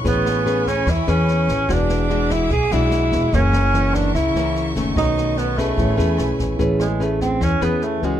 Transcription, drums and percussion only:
0.05 kick medium
0.05 snare soft
0.26 cross-stick medium
0.26 snare soft
0.46 snare soft
0.66 kick soft
0.66 snare soft
0.87 kick medium
0.87 cross-stick medium
0.87 snare soft
1.08 snare soft
1.28 snare soft
1.48 kick soft
1.48 snare soft
1.69 kick medium
1.69 cross-stick medium
1.69 snare soft
1.89 snare soft
2.10 snare soft
2.30 kick soft
2.30 cross-stick medium
2.30 snare soft
2.50 kick medium
2.50 snare soft
2.71 snare soft
2.91 cross-stick medium
2.91 snare soft
3.12 kick soft
3.12 snare soft
3.33 kick medium
3.33 snare soft
3.53 cross-stick medium
3.53 snare soft
3.74 snare soft
3.94 kick soft
3.94 snare soft
4.15 kick medium
4.15 cross-stick medium
4.15 snare soft
4.35 snare soft
4.56 snare soft
4.76 kick soft
4.76 snare soft
4.96 kick medium
4.96 cross-stick medium
4.96 snare soft
5.18 snare soft
5.37 snare soft
5.58 kick soft
5.58 cross-stick medium
5.58 snare soft
5.78 kick medium
5.78 snare soft
5.99 snare soft
6.18 cross-stick medium
6.18 snare soft
6.39 kick soft
6.39 snare soft
6.59 kick medium
6.59 snare soft
6.79 cross-stick medium
6.79 snare soft
7.01 snare soft
7.21 kick soft
7.21 snare soft
7.41 kick medium
7.41 cross-stick medium
7.41 snare soft
7.61 snare soft
7.82 snare soft
8.03 kick soft
8.03 snare soft

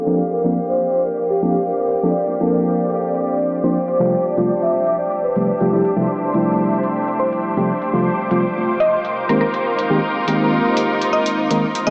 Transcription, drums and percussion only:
0.44 closed hi-hat medium
0.93 closed hi-hat medium
1.18 closed hi-hat soft
1.42 closed hi-hat medium
1.67 closed hi-hat soft
1.92 closed hi-hat medium
2.41 closed hi-hat medium
2.90 closed hi-hat medium
3.14 closed hi-hat soft
3.39 closed hi-hat medium
3.64 closed hi-hat soft
3.88 closed hi-hat medium
4.37 closed hi-hat medium
4.62 closed hi-hat soft
4.87 closed hi-hat medium
5.11 closed hi-hat soft
5.36 closed hi-hat medium
5.60 closed hi-hat soft
5.85 closed hi-hat medium
6.34 closed hi-hat medium
6.83 closed hi-hat medium
7.08 closed hi-hat soft
7.33 closed hi-hat medium
7.57 closed hi-hat soft
7.82 closed hi-hat medium
8.31 closed hi-hat medium
8.80 closed hi-hat medium
9.05 closed hi-hat soft
9.29 closed hi-hat medium
9.54 closed hi-hat soft
9.79 closed hi-hat medium
10.28 closed hi-hat medium
10.77 closed hi-hat medium
11.02 closed hi-hat medium
11.26 closed hi-hat medium
11.51 closed hi-hat medium
11.75 closed hi-hat medium

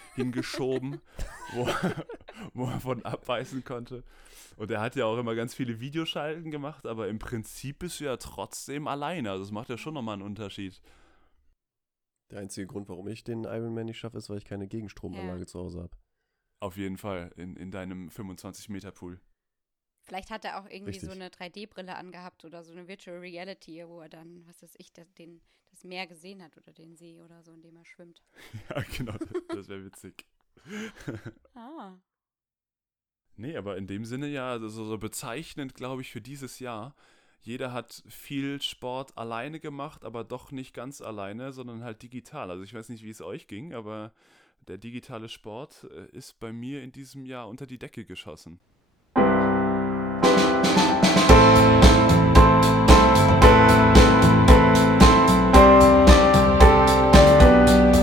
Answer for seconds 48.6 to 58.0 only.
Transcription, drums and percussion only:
50.23 snare soft
50.36 snare soft
50.63 snare soft
50.76 snare medium
51.03 snare medium
51.16 snare medium
51.29 kick loud
51.29 crash medium
51.55 closed hi-hat medium
51.55 floor tom medium
51.82 kick loud
51.82 snare loud
51.82 closed hi-hat medium
52.09 closed hi-hat medium
52.09 floor tom medium
52.35 kick loud
52.35 closed hi-hat medium
52.63 closed hi-hat medium
52.88 kick loud
52.88 snare loud
52.88 closed hi-hat medium
53.15 closed hi-hat medium
53.28 floor tom medium
53.42 kick medium
53.42 closed hi-hat medium
53.68 closed hi-hat medium
53.68 floor tom medium
53.95 kick loud
53.95 snare loud
53.95 closed hi-hat medium
54.22 closed hi-hat medium
54.22 floor tom medium
54.48 kick loud
54.48 closed hi-hat medium
54.75 closed hi-hat medium
55.00 kick medium
55.00 snare loud
55.00 closed hi-hat medium
55.28 closed hi-hat medium
55.54 kick loud
55.54 closed hi-hat medium
55.80 closed hi-hat medium
55.80 floor tom medium
56.07 kick loud
56.07 snare loud
56.07 closed hi-hat medium
56.34 closed hi-hat medium
56.34 floor tom medium
56.60 kick loud
56.60 closed hi-hat medium
56.87 closed hi-hat medium
57.13 kick medium
57.13 snare loud
57.13 closed hi-hat medium
57.27 closed hi-hat medium
57.40 kick medium
57.40 closed hi-hat medium
57.67 closed hi-hat medium
57.93 closed hi-hat medium
57.93 floor tom medium

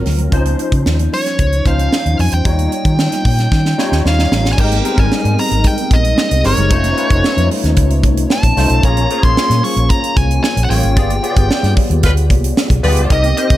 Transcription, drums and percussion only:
0.06 snare soft
0.06 open hi-hat medium
0.06 low conga medium
0.18 closed hi-hat soft
0.32 kick loud
0.32 closed hi-hat medium
0.45 closed hi-hat medium
0.45 muted conga soft
0.45 high conga medium
0.59 closed hi-hat medium
0.72 kick medium
0.72 closed hi-hat medium
0.86 snare loud
0.99 closed hi-hat medium
0.99 high conga medium
1.12 open hi-hat medium
1.12 low conga medium
1.26 snare soft
1.26 closed hi-hat soft
1.39 kick medium
1.39 closed hi-hat medium
1.39 muted conga soft
1.52 closed hi-hat soft
1.65 kick medium
1.65 closed hi-hat medium
1.65 high conga medium
1.79 closed hi-hat medium
1.92 snare loud
1.92 muted conga soft
2.06 closed hi-hat medium
2.19 open hi-hat medium
2.19 low conga medium
2.31 closed hi-hat medium
2.45 kick loud
2.45 closed hi-hat medium
2.45 muted conga soft
2.59 closed hi-hat medium
2.59 high conga medium
2.72 closed hi-hat medium
2.85 kick medium
2.85 closed hi-hat medium
2.99 snare loud
3.12 snare soft
3.12 closed hi-hat medium
3.12 high conga medium
3.12 low conga medium
3.25 kick medium
3.25 open hi-hat medium
3.25 low conga medium
3.38 snare soft
3.38 closed hi-hat soft
3.52 kick medium
3.52 snare medium
3.65 snare medium
3.79 snare medium
3.79 high conga medium
3.92 snare medium
4.05 snare medium
4.05 muted conga soft
4.19 snare medium
4.19 muted conga soft
4.32 snare loud
4.32 low conga medium
4.45 snare medium
4.58 kick loud
4.58 crash loud
4.71 closed hi-hat medium
4.71 muted conga soft
4.71 high conga medium
4.85 closed hi-hat medium
4.98 kick loud
4.98 closed hi-hat medium
5.12 snare loud
5.12 muted conga soft
5.24 closed hi-hat medium
5.24 muted conga soft
5.24 high conga medium
5.24 low conga medium
5.37 open hi-hat medium
5.37 low conga medium
5.51 closed hi-hat soft
5.64 kick medium
5.64 closed hi-hat medium
5.78 closed hi-hat medium
5.78 muted conga soft
5.91 kick medium
5.91 closed hi-hat medium
5.91 high conga medium
6.05 closed hi-hat medium
6.17 snare loud
6.17 muted conga soft
6.17 high conga medium
6.31 closed hi-hat medium
6.31 muted conga soft
6.44 snare soft
6.44 open hi-hat medium
6.44 low conga medium
6.57 closed hi-hat soft
6.70 kick loud
6.70 closed hi-hat medium
6.84 closed hi-hat medium
6.84 muted conga soft
6.84 high conga medium
6.97 closed hi-hat medium
7.10 kick loud
7.10 closed hi-hat medium
7.24 snare loud
7.37 closed hi-hat medium
7.37 muted conga soft
7.37 high conga medium
7.37 low conga medium
7.50 open hi-hat medium
7.50 low conga medium
7.64 snare soft
7.64 closed hi-hat soft
7.76 kick medium
7.76 closed hi-hat medium
7.76 muted conga soft
7.90 closed hi-hat soft
7.90 muted conga soft
8.04 kick medium
8.04 closed hi-hat medium
8.04 high conga medium
8.17 closed hi-hat medium
8.30 snare loud
8.30 muted conga soft
8.30 high conga medium
8.43 kick medium
8.43 closed hi-hat medium
8.43 muted conga soft
8.57 snare soft
8.57 open hi-hat medium
8.57 low conga medium
8.69 closed hi-hat medium
8.83 kick loud
8.83 closed hi-hat medium
8.97 closed hi-hat medium
8.97 muted conga soft
8.97 high conga medium
9.10 closed hi-hat medium
9.23 kick loud
9.23 closed hi-hat medium
9.37 snare loud
9.50 snare soft
9.50 closed hi-hat medium
9.50 high conga medium
9.50 low conga medium
9.63 open hi-hat medium
9.63 low conga medium
9.77 closed hi-hat soft
9.90 kick medium
9.90 closed hi-hat medium
9.90 muted conga soft
10.04 closed hi-hat medium
10.16 kick loud
10.16 closed hi-hat medium
10.16 high conga medium
10.31 closed hi-hat medium
10.43 snare loud
10.43 muted conga soft
10.43 high conga medium
10.56 closed hi-hat medium
10.56 muted conga soft
10.69 snare soft
10.69 open hi-hat medium
10.69 low conga medium
10.83 closed hi-hat medium
10.97 kick loud
10.97 closed hi-hat medium
11.10 closed hi-hat medium
11.10 high conga medium
11.23 closed hi-hat medium
11.37 kick loud
11.37 closed hi-hat medium
11.51 snare loud
11.51 muted conga soft
11.63 snare soft
11.63 closed hi-hat medium
11.63 muted conga soft
11.63 high conga medium
11.76 kick medium
11.76 open hi-hat medium
11.76 low conga medium
11.91 closed hi-hat soft
12.03 kick medium
12.03 closed hi-hat medium
12.17 closed hi-hat soft
12.30 kick medium
12.30 closed hi-hat medium
12.30 high conga medium
12.44 closed hi-hat medium
12.56 snare loud
12.56 high conga medium
12.70 kick medium
12.70 closed hi-hat medium
12.84 open hi-hat medium
12.84 low conga medium
12.96 closed hi-hat medium
13.10 kick loud
13.10 closed hi-hat medium
13.23 closed hi-hat medium
13.23 muted conga soft
13.23 high conga medium
13.37 closed hi-hat medium
13.50 kick loud
13.50 closed hi-hat medium

